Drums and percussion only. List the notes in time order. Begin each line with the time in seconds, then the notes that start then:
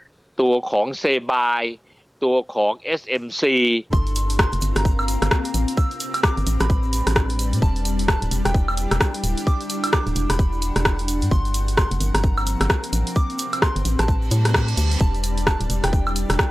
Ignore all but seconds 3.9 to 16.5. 3.93 kick, shaker
4.07 closed hi-hat, shaker
4.16 closed hi-hat, shaker
4.30 closed hi-hat, shaker
4.39 kick, cross-stick, shaker
4.52 closed hi-hat, shaker
4.61 closed hi-hat, shaker
4.76 cross-stick, closed hi-hat, shaker
4.85 kick, shaker
4.99 high woodblock, shaker
5.08 closed hi-hat, shaker
5.22 cross-stick, closed hi-hat, high woodblock, shaker
5.31 kick, cross-stick, shaker
5.45 closed hi-hat, shaker
5.54 closed hi-hat, shaker
5.68 closed hi-hat, shaker
5.77 kick, shaker
5.91 closed hi-hat, shaker
6.00 closed hi-hat, shaker
6.14 closed hi-hat, high woodblock, shaker
6.23 kick, cross-stick, shaker
6.37 closed hi-hat, shaker
6.47 closed hi-hat, shaker
6.60 cross-stick, closed hi-hat, shaker
6.70 kick, shaker
6.83 shaker
6.93 closed hi-hat, shaker
7.07 cross-stick, closed hi-hat, shaker
7.16 kick, cross-stick, shaker
7.29 closed hi-hat, shaker
7.39 closed hi-hat, shaker
7.53 closed hi-hat, shaker
7.62 kick, shaker
7.76 closed hi-hat, shaker
7.85 closed hi-hat, shaker
7.99 closed hi-hat, shaker
8.08 kick, cross-stick, shaker
8.22 closed hi-hat, shaker
8.31 closed hi-hat, shaker
8.45 cross-stick, closed hi-hat, shaker
8.54 kick, shaker
8.68 high woodblock, shaker
8.77 closed hi-hat, shaker
8.91 cross-stick, closed hi-hat, high woodblock, shaker
9.01 kick, cross-stick, shaker
9.14 closed hi-hat, shaker
9.24 closed hi-hat, shaker
9.37 closed hi-hat, shaker
9.47 kick, shaker
9.61 closed hi-hat, shaker
9.70 closed hi-hat, shaker
9.84 closed hi-hat, high woodblock, shaker
9.93 kick, cross-stick, shaker
10.07 closed hi-hat, shaker
10.16 closed hi-hat, shaker
10.30 cross-stick, closed hi-hat, shaker
10.39 kick, shaker
10.53 shaker
10.62 closed hi-hat, shaker
10.76 cross-stick, closed hi-hat, shaker
10.85 kick, cross-stick, shaker
10.99 closed hi-hat, shaker
11.08 closed hi-hat, shaker
11.22 closed hi-hat, shaker
11.31 kick, shaker
11.45 closed hi-hat, shaker
11.54 closed hi-hat, shaker
11.68 closed hi-hat, shaker
11.77 kick, cross-stick, shaker
11.91 closed hi-hat, shaker
12.01 closed hi-hat, shaker
12.15 cross-stick, closed hi-hat, shaker
12.23 kick, shaker
12.37 high woodblock, shaker
12.47 closed hi-hat, shaker
12.61 cross-stick, closed hi-hat, high woodblock, shaker
12.70 kick, cross-stick, shaker
12.83 closed hi-hat, shaker
12.93 closed hi-hat, shaker
13.07 closed hi-hat, shaker
13.16 kick, shaker
13.30 closed hi-hat, shaker
13.39 closed hi-hat, shaker
13.53 closed hi-hat, high woodblock, shaker
13.62 kick, cross-stick, shaker
13.76 closed hi-hat, shaker
13.85 closed hi-hat, shaker
13.99 cross-stick, closed hi-hat, shaker
14.08 kick, shaker
14.22 shaker
14.31 closed hi-hat, shaker
14.45 cross-stick, closed hi-hat, shaker
14.54 kick, cross-stick, shaker
14.68 closed hi-hat, shaker
14.77 closed hi-hat, shaker
14.91 closed hi-hat, shaker
15.00 kick, shaker
15.14 closed hi-hat, shaker
15.24 closed hi-hat, shaker
15.38 closed hi-hat, shaker
15.47 kick, cross-stick, shaker
15.61 closed hi-hat, shaker
15.70 closed hi-hat, shaker
15.84 cross-stick, closed hi-hat, shaker
15.93 kick, shaker
16.07 high woodblock, shaker
16.16 closed hi-hat, shaker
16.30 cross-stick, closed hi-hat, high woodblock, shaker
16.39 kick, cross-stick, shaker